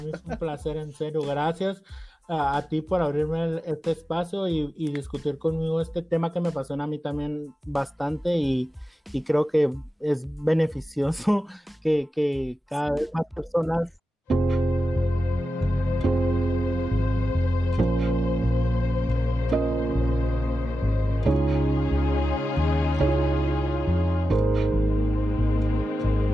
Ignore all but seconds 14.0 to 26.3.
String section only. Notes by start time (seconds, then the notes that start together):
14.31 F3 G#3 C5
17.79 C#3 A#3
21.26 C#4 D#4 F4 G#4
24.31 G#3 A#3 C4